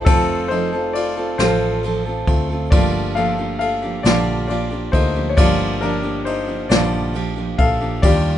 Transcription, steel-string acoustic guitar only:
0.06 0.49 F3 medium
0.06 0.50 C4 medium
0.06 0.51 F4 medium
0.06 0.51 A4 medium
0.50 0.72 F3 medium
0.50 0.73 C4 medium
0.50 0.73 F4 medium
0.50 0.71 A4 medium
0.72 1.18 C4 soft
0.72 1.17 F4 soft
0.72 1.15 A4 medium
1.16 1.39 C4 soft
1.16 1.39 F4 soft
1.16 1.39 A4 medium
1.39 1.82 F3 medium
1.39 1.83 C4 medium
1.39 1.84 F4 medium
1.39 1.84 A4 loud
1.83 2.05 F3 medium
1.83 2.06 C4 medium
1.83 2.06 F4 medium
1.83 2.04 A4 medium
2.05 2.51 C4 soft
2.05 2.50 F4 soft
2.05 2.48 A4 medium
2.49 2.72 C4 soft
2.49 2.72 F4 soft
2.49 2.72 A4 medium
2.72 3.16 G2 medium
2.72 3.16 D3 medium
2.72 3.15 F3 medium
2.72 3.16 A#3 medium
2.72 3.17 D4 medium
2.72 3.17 G4 medium
3.16 3.38 F3 medium
3.16 3.39 A#3 medium
3.16 3.38 D4 medium
3.16 3.37 G4 medium
3.38 3.84 F3 soft
3.38 3.83 A#3 soft
3.38 3.82 D4 soft
3.38 3.81 G4 medium
3.82 4.04 F3 soft
3.82 4.05 A#3 soft
3.82 4.05 D4 soft
3.82 4.04 G4 medium
4.04 4.49 G2 medium
4.04 4.49 D3 medium
4.04 4.47 F3 medium
4.04 4.48 A#3 medium
4.04 4.49 D4 medium
4.04 4.50 G4 medium
4.48 4.71 F3 medium
4.48 4.71 A#3 medium
4.48 4.70 D4 medium
4.48 4.69 G4 medium
4.70 5.16 F3 soft
4.70 5.15 A#3 soft
4.70 5.15 D4 soft
4.70 5.14 G4 medium
5.15 5.36 F3 soft
5.15 5.37 A#3 soft
5.15 5.37 D4 soft
5.15 5.37 G4 medium
5.37 5.81 G2 medium
5.37 5.82 D3 medium
5.37 5.80 F3 medium
5.37 5.81 A#3 medium
5.37 5.82 D4 medium
5.37 5.82 G4 medium
5.81 6.03 F3 medium
5.81 6.04 A#3 medium
5.81 6.03 D4 medium
5.81 6.02 G4 medium
6.03 6.49 F3 soft
6.03 6.48 A#3 soft
6.03 6.47 D4 medium
6.03 6.46 G4 medium
6.47 6.69 F3 soft
6.47 6.70 A#3 soft
6.47 6.70 D4 medium
6.47 6.70 G4 medium
6.70 7.14 G2 medium
6.70 7.15 D3 medium
6.70 7.12 F3 medium
6.70 7.13 A#3 medium
6.70 7.14 D4 medium
6.70 7.15 G4 medium
7.14 7.36 F3 medium
7.14 7.37 A#3 medium
7.14 7.36 D4 medium
7.14 7.35 G4 medium
7.36 7.82 F3 soft
7.36 7.81 A#3 soft
7.36 7.80 D4 medium
7.36 7.79 G4 medium
7.80 8.03 F3 soft
7.80 8.03 A#3 soft
7.80 8.03 D4 medium
7.80 8.03 G4 medium
8.03 8.38 D#3 medium
8.03 8.38 G3 medium
8.03 8.38 A#3 medium
8.03 8.38 D4 medium
8.03 8.38 G4 medium

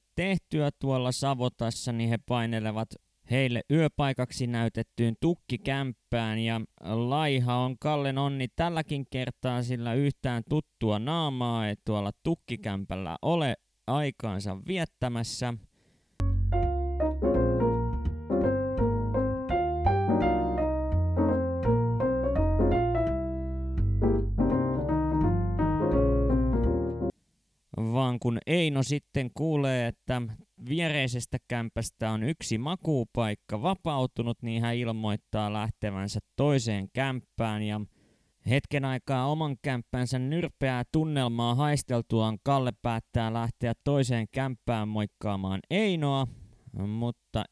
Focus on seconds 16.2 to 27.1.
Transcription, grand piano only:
16.52 16.97 F4 medium
16.52 17.01 F5 medium
17.00 17.07 D#4 medium
17.00 17.05 D#5 medium
17.22 17.68 G#3 medium
17.22 17.35 C4 medium
17.22 17.69 C#4 medium
17.22 17.69 F4 medium
17.22 17.30 C#5 medium
17.35 17.58 C4 medium
17.35 17.57 C5 medium
17.60 18.28 A#3 medium
17.60 18.27 A#4 medium
18.30 18.41 G3 medium
18.30 18.41 C4 medium
18.30 18.42 C#4 medium
18.30 18.42 F4 medium
18.44 18.77 C4 medium
18.44 18.77 C5 medium
18.78 19.13 A#3 medium
18.78 19.15 A#4 medium
19.14 19.49 C4 medium
19.14 19.51 C5 medium
19.50 19.84 F4 medium
19.50 19.87 F5 medium
19.86 20.21 G4 medium
19.86 20.19 G5 medium
20.08 20.54 F#3 medium
20.08 20.55 A#3 medium
20.08 20.55 D4 medium
20.08 20.55 D#4 medium
20.22 20.56 F4 medium
20.22 20.59 F5 loud
20.58 21.17 D#4 medium
20.58 21.31 D#5 medium
21.16 21.28 A3 medium
21.16 21.28 C4 medium
21.16 21.28 C#4 medium
21.16 21.29 D#4 medium
21.29 21.63 C4 medium
21.29 21.66 C5 medium
21.65 21.99 A#3 medium
21.65 21.98 A#4 medium
22.00 22.23 C4 medium
22.00 22.24 C5 medium
22.23 22.36 C#4 medium
22.23 22.36 C#5 medium
22.35 22.70 D#4 medium
22.35 22.73 D#5 medium
22.59 22.70 G#3 medium
22.59 22.71 C4 medium
22.59 22.71 C#4 medium
22.59 22.71 F4 medium
22.72 22.95 F4 medium
22.72 22.94 F5 medium
22.95 24.01 E4 medium
22.95 24.10 E5 medium
24.02 24.13 G#3 medium
24.02 24.13 A#3 medium
24.02 24.14 E4 medium
24.02 24.14 G4 medium
24.38 24.51 C3 medium
24.38 24.84 A#3 medium
24.38 24.50 C4 medium
24.38 24.75 D4 medium
24.38 24.84 D#4 medium
24.38 24.84 G4 medium
24.51 24.73 C3 medium
24.51 24.73 C4 medium
24.77 24.87 D3 medium
24.77 24.88 D4 medium
24.89 25.10 D#3 medium
24.89 25.09 D#4 medium
25.12 25.23 D#3 medium
25.12 25.23 D#4 medium
25.24 25.56 F3 medium
25.24 25.56 F4 medium
25.59 25.92 D#3 medium
25.59 25.91 D#4 medium
25.80 26.26 G#3 medium
25.80 25.92 C#4 medium
25.80 26.27 F4 medium
25.80 26.26 C5 medium
25.93 26.27 C#3 medium
25.93 26.26 C#4 medium
26.30 26.52 C3 medium
26.30 26.51 C4 medium
26.53 27.10 A#2 medium
26.53 27.10 A#3 medium
26.65 26.86 G3 soft
26.65 26.86 C4 soft
26.65 26.86 C#4 soft
26.65 26.87 F4 medium
27.00 27.10 G3 medium
27.00 27.10 C4 soft
27.00 27.10 C#4 soft
27.00 27.10 F4 medium

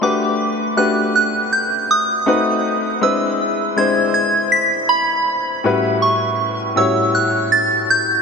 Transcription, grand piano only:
0.01 0.47 A3 medium
0.01 0.48 D4 medium
0.01 0.48 F#4 medium
0.01 0.48 G4 medium
0.01 0.48 B4 medium
0.77 1.68 A3 medium
0.77 1.68 D4 medium
0.77 1.68 F#4 medium
0.77 1.69 G4 medium
0.77 1.69 B4 medium
2.26 2.86 A3 medium
2.26 2.86 C4 medium
2.26 2.87 D#4 medium
2.26 2.87 F#4 medium
2.26 2.87 B4 medium
3.01 3.47 G#3 medium
3.01 3.47 C4 medium
3.01 3.48 D4 medium
3.01 3.48 E4 medium
3.01 3.48 B4 medium
3.76 4.68 G#3 medium
3.76 4.68 C4 medium
3.76 4.69 D4 medium
3.76 4.69 E4 medium
3.76 4.69 C5 medium
5.64 6.54 A2 medium
5.64 6.54 G3 medium
5.64 6.55 C#4 medium
5.64 6.55 E4 medium
5.64 6.55 F#4 medium
5.64 6.55 B4 medium
6.76 7.68 A2 medium
6.76 7.68 G3 medium
6.76 7.68 C#4 medium
6.76 7.68 E4 medium
6.76 7.69 F#4 medium
6.76 7.69 C#5 medium

